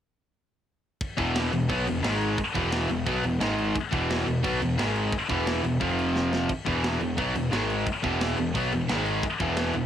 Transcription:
1.01 kick loud
1.01 crash medium
1.17 1.50 E1 medium
1.17 1.51 E2 medium
1.17 1.51 B2 medium
1.17 1.52 E3 medium
1.17 kick loud
1.17 crash medium
1.35 snare loud
1.35 crash medium
1.52 1.68 E1 medium
1.52 1.66 E2 medium
1.52 1.66 B2 medium
1.52 crash medium
1.69 1.85 B1 medium
1.69 1.85 B2 medium
1.69 1.86 F#3 medium
1.69 1.86 B3 loud
1.69 kick loud
1.69 crash medium
1.87 2.03 E1 medium
1.87 2.02 E2 medium
1.87 2.03 B2 medium
1.87 crash medium
2.02 2.35 G#1 medium
2.02 2.37 G#2 medium
2.02 2.37 D#3 medium
2.02 2.37 G#3 medium
2.02 snare loud
2.02 crash medium
2.21 crash medium
2.38 kick loud
2.38 crash medium
2.55 2.87 E1 loud
2.55 2.88 E2 medium
2.55 2.89 B2 loud
2.55 2.89 E3 medium
2.55 kick loud
2.55 crash medium
2.72 snare loud
2.72 crash medium
2.89 3.05 E1 medium
2.89 3.03 E2 medium
2.89 3.04 B2 medium
2.89 crash medium
3.06 3.22 B1 medium
3.06 3.22 B2 loud
3.06 3.23 F#3 loud
3.06 3.23 B3 medium
3.06 kick loud
3.06 crash medium
3.23 3.39 E1 medium
3.23 3.37 E2 medium
3.23 3.38 B2 medium
3.23 crash medium
3.40 3.72 G#1 medium
3.40 3.74 G#2 medium
3.40 3.75 D#3 medium
3.40 3.75 G#3 medium
3.40 snare loud
3.40 crash medium
3.58 crash medium
3.75 kick loud
3.75 crash medium
3.92 4.24 E1 medium
3.92 4.25 E2 loud
3.92 4.25 B2 loud
3.92 4.26 E3 loud
3.92 kick loud
3.92 crash medium
4.10 snare loud
4.10 crash medium
4.26 4.42 E1 medium
4.26 4.40 E2 medium
4.26 4.40 B2 medium
4.26 crash medium
4.43 4.60 B1 medium
4.43 4.60 B2 loud
4.43 4.60 F#3 loud
4.43 4.61 B3 loud
4.43 kick loud
4.43 crash medium
4.61 4.77 E1 medium
4.61 4.78 E2 medium
4.61 4.75 B2 medium
4.61 crash medium
4.78 5.10 G#1 medium
4.78 5.11 G#2 medium
4.78 5.12 D#3 loud
4.78 5.12 G#3 loud
4.78 snare loud
4.78 crash medium
4.96 crash medium
5.12 kick loud
5.12 crash medium
5.29 5.61 E1 medium
5.29 5.62 E2 medium
5.29 5.62 B2 medium
5.29 5.63 E3 loud
5.29 kick loud
5.29 crash medium
5.47 snare loud
5.47 crash medium
5.63 5.80 E1 medium
5.63 5.77 E2 medium
5.63 5.77 B2 medium
5.63 crash medium
5.80 6.45 F1 medium
5.80 6.48 F2 medium
5.80 6.49 C3 loud
5.80 6.49 F3 loud
5.80 kick medium
5.80 crash medium
5.99 crash medium
6.16 snare medium
6.33 snare medium
6.49 kick loud
6.49 crash medium
6.65 6.98 E1 medium
6.65 6.99 E2 medium
6.65 6.99 B2 medium
6.65 7.00 E3 loud
6.65 kick medium
6.65 crash medium
6.84 snare loud
6.84 crash medium
7.00 7.16 E1 medium
7.00 7.14 E2 medium
7.00 7.14 B2 medium
7.00 crash medium
7.17 7.34 B1 medium
7.17 7.34 B2 loud
7.17 7.34 F#3 loud
7.17 7.34 B3 loud
7.17 kick loud
7.17 crash medium
7.35 7.50 E1 medium
7.35 7.48 E2 medium
7.35 7.49 B2 medium
7.35 crash medium
7.51 7.83 G#1 medium
7.51 7.85 G#2 medium
7.51 7.86 D#3 loud
7.51 7.86 G#3 loud
7.51 snare loud
7.51 crash medium
7.70 crash medium
7.86 kick loud
7.86 crash medium
8.03 8.35 E1 medium
8.03 8.37 E2 medium
8.03 8.37 B2 medium
8.03 8.38 E3 loud
8.03 kick medium
8.03 crash medium
8.21 snare loud
8.21 crash medium
8.38 8.54 E1 medium
8.38 8.51 E2 medium
8.38 8.52 B2 medium
8.38 crash medium
8.55 8.71 B1 loud
8.55 8.72 B2 medium
8.55 8.72 F#3 loud
8.55 8.72 B3 loud
8.55 kick loud
8.55 crash medium
8.72 8.88 E1 medium
8.72 8.86 E2 medium
8.72 8.87 B2 medium
8.72 crash medium
8.89 9.21 G#1 medium
8.89 9.23 G#2 medium
8.89 9.23 D#3 loud
8.89 9.24 G#3 loud
8.89 snare loud
8.89 crash medium
9.06 crash medium
9.23 kick loud
9.23 crash medium
9.40 9.72 E1 medium
9.40 9.74 E2 medium
9.40 9.75 B2 loud
9.40 9.75 E3 loud
9.40 kick loud
9.40 crash medium
9.57 snare loud
9.57 crash medium
9.73 9.86 E1 loud
9.73 9.86 E2 medium
9.73 9.86 B2 medium
9.73 crash medium

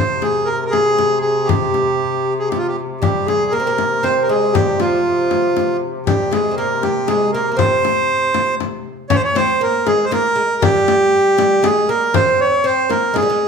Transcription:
0.00 3.02 C3 medium
0.00 0.23 C5 medium
0.22 0.49 G#4 medium
0.22 frame drum medium
0.45 0.64 A#4 medium
0.66 0.73 A#4 medium
0.71 1.19 G#4 medium
0.71 frame drum medium
0.99 frame drum medium
1.20 1.48 G#4 medium
1.45 2.34 G4 medium
1.49 frame drum medium
1.74 frame drum soft
2.39 2.49 G#4 medium
2.49 2.58 G4 medium
2.49 frame drum medium
2.58 2.67 F4 medium
2.67 2.76 G4 medium
3.00 6.07 C3 medium
3.00 3.52 G3 medium
3.00 3.27 G4 medium
3.00 frame drum medium
3.26 3.53 G#4 medium
3.26 frame drum medium
3.51 3.60 A#3 medium
3.51 4.04 A#4 medium
3.60 3.67 C4 medium
3.67 4.05 A#3 medium
3.78 frame drum medium
4.03 4.29 C4 medium
4.03 4.23 C5 medium
4.03 frame drum medium
4.22 4.29 A#4 medium
4.29 4.54 G#3 medium
4.29 4.55 G#4 medium
4.53 4.81 G3 medium
4.53 4.80 G4 medium
4.53 frame drum medium
4.80 5.77 F3 medium
4.80 5.77 F4 medium
4.80 frame drum medium
5.31 frame drum medium
5.57 frame drum medium
6.06 9.16 C3 medium
6.06 6.31 G3 medium
6.06 6.32 G4 medium
6.06 frame drum medium
6.31 6.50 G#3 medium
6.31 6.55 G#4 medium
6.31 frame drum medium
6.51 6.58 C4 soft
6.57 7.05 A#3 medium
6.57 6.83 A#4 medium
6.82 7.08 G4 medium
6.82 frame drum medium
7.07 7.34 G#3 medium
7.07 7.31 G#4 medium
7.07 frame drum medium
7.33 7.50 A#3 medium
7.33 7.56 A#4 medium
7.52 7.58 A#3 medium
7.57 8.55 C4 medium
7.57 8.55 C5 medium
7.57 frame drum medium
7.85 frame drum medium
8.34 frame drum medium
8.60 frame drum medium
9.10 9.35 C#4 medium
9.10 9.16 C#5 loud
9.10 frame drum medium
9.15 9.22 C5 medium
9.24 9.37 C#5 loud
9.35 9.62 C4 medium
9.35 9.62 C5 loud
9.35 frame drum medium
9.61 9.87 A#3 medium
9.61 9.88 A#4 medium
9.87 10.11 G#3 medium
9.87 10.05 G#4 medium
9.87 frame drum medium
10.04 10.11 C5 medium
10.11 10.35 A#3 medium
10.11 10.64 A#4 loud
10.11 frame drum medium
10.36 10.62 G#3 medium
10.62 11.37 G3 medium
10.62 11.66 G4 loud
10.62 frame drum medium
10.88 frame drum medium
11.38 11.62 G3 medium
11.38 frame drum medium
11.62 11.89 G#3 medium
11.62 11.90 G#4 medium
11.62 frame drum medium
11.89 12.15 A#3 medium
11.89 12.15 A#4 medium
12.14 12.63 C4 medium
12.14 12.40 C5 loud
12.14 frame drum medium
12.41 12.66 C#5 medium
12.64 12.90 C4 medium
12.64 12.91 C5 medium
12.89 13.13 A#3 medium
12.89 13.16 A#4 medium
12.89 frame drum medium
13.14 13.21 G#3 medium
13.14 13.47 G#4 medium
13.14 frame drum medium
13.22 13.29 G3 medium
13.30 13.47 G#3 medium

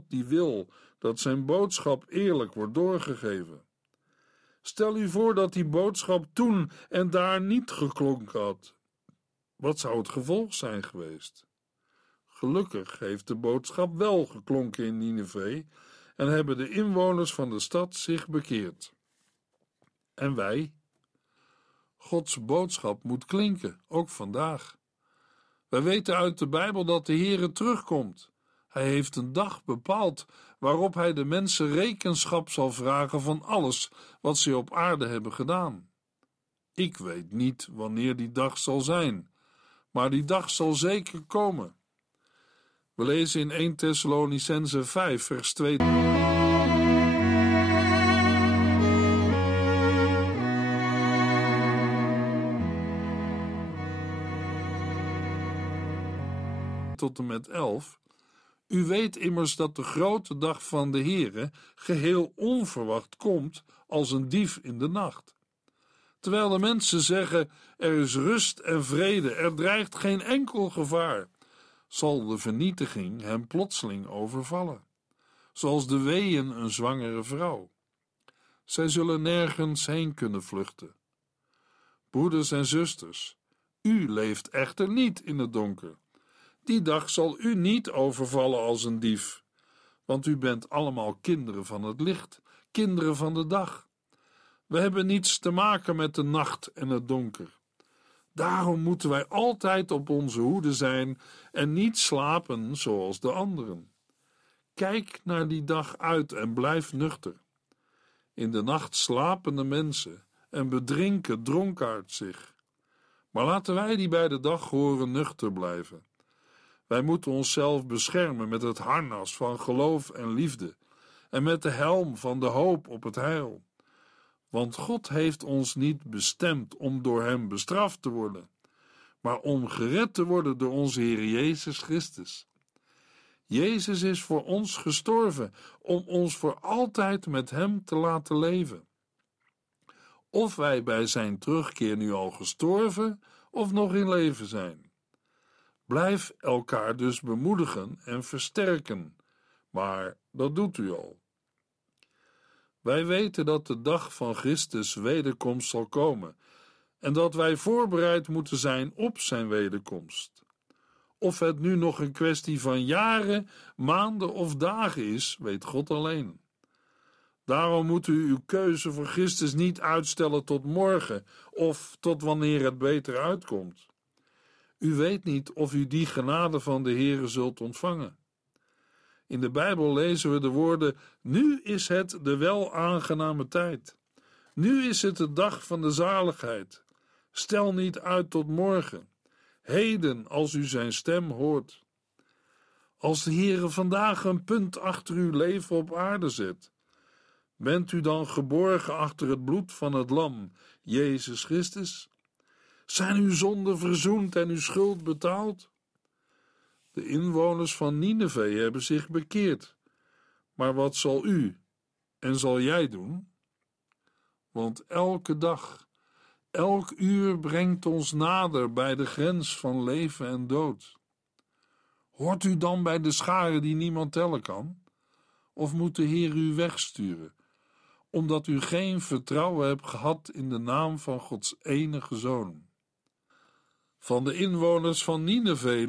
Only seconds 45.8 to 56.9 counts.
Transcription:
45.80 47.15 E2 medium
45.80 46.16 B3 medium
45.80 47.21 E4 loud
46.14 46.67 C#4 medium
46.14 48.24 E4 medium
46.65 47.21 B3 medium
47.19 50.36 F#2 medium
47.19 47.70 A#3 medium
47.19 48.79 F#4 loud
47.71 49.34 A#3 medium
48.24 49.33 D#4 medium
48.80 49.33 G#4 loud
49.31 50.36 C#4 medium
49.31 50.37 C#4 medium
49.31 50.41 A#4 loud
50.37 52.62 B2 medium
50.37 51.48 B3 medium
50.37 52.61 D#4 medium
50.37 52.05 F#4 loud
51.46 52.61 A#3 medium
52.04 52.59 D#4 medium
52.60 53.76 E2 medium
52.60 53.76 G#3 medium
52.60 53.77 B3 medium
52.60 53.76 E4 medium
53.77 56.95 F#2 soft
53.77 56.20 D#3 medium
53.77 56.18 B3 soft
53.77 56.73 F#4 medium
56.17 56.95 C#3 soft
56.17 56.95 A#3 soft

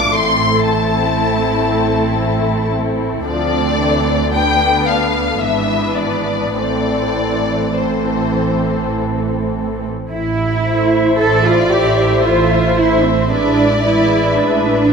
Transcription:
0.00 0.15 B1 soft
0.00 0.14 B2 soft
0.00 0.12 A3 medium
0.00 0.12 D4 medium
0.00 0.12 F4 soft
0.00 0.12 A4 medium
0.00 0.14 D6 medium
0.14 3.22 A1 medium
0.14 3.22 A2 soft
0.14 3.22 A3 soft
0.14 3.25 C4 medium
0.14 3.27 E4 medium
0.14 3.22 A4 medium
0.14 0.65 C6 medium
0.65 2.69 A5 medium
3.26 5.36 D2 medium
3.26 5.37 D2 soft
3.26 3.75 F3 soft
3.26 4.28 C4 soft
3.26 4.28 D4 soft
3.26 4.28 A4 soft
3.26 4.28 D5 medium
3.78 4.30 E3 soft
4.31 5.40 D3 soft
4.31 5.39 B3 soft
4.31 5.39 D4 medium
4.31 5.41 B4 soft
4.31 4.86 G5 medium
4.86 5.41 F5 medium
5.40 6.56 G#1 soft
5.40 6.56 G#2 soft
5.40 6.55 E3 soft
5.40 6.54 B3 soft
5.40 6.55 D4 soft
5.40 6.55 B4 soft
5.40 5.97 E5 medium
5.97 6.55 D5 medium
6.56 9.87 A1 soft
6.56 9.86 A2 soft
6.56 7.74 E3 soft
6.56 7.75 C4 soft
6.56 7.76 C4 soft
6.56 7.76 A4 soft
6.56 7.74 D5 medium
7.76 9.86 E3 soft
7.76 9.86 C4 soft
7.76 9.87 C4 soft
7.76 9.87 A4 soft
7.76 8.95 C5 soft
10.11 11.08 A1 medium
10.11 11.16 E4 medium
10.66 11.70 A3 medium
10.66 11.70 E4 medium
10.66 11.70 C5 medium
10.66 11.71 E5 medium
11.20 12.13 A1 medium
11.20 11.46 A4 medium
11.20 12.22 D5 medium
11.46 11.73 F4 medium
11.72 12.76 A3 medium
11.72 12.76 E4 medium
11.72 12.25 G4 medium
11.72 12.76 C5 medium
11.72 12.76 E5 medium
12.25 13.19 A1 medium
12.25 12.77 F4 medium
12.25 13.31 C5 medium
12.78 13.30 A3 medium
12.78 13.05 E4 medium
12.78 13.30 E4 medium
12.78 13.30 C5 medium
12.78 13.30 E5 soft
13.04 13.31 C4 medium
13.30 14.26 A1 medium
13.30 13.83 G#3 medium
13.30 13.85 D4 medium
13.30 13.83 E4 soft
13.30 13.83 B4 medium
13.30 14.36 D5 medium
13.30 13.83 E5 soft
13.84 14.89 G#3 medium
13.84 14.88 E4 soft
13.84 14.37 E4 medium
13.84 14.88 B4 soft
13.84 14.88 E5 medium
14.38 14.92 A1 medium
14.38 14.92 D4 medium
14.38 14.92 B4 medium

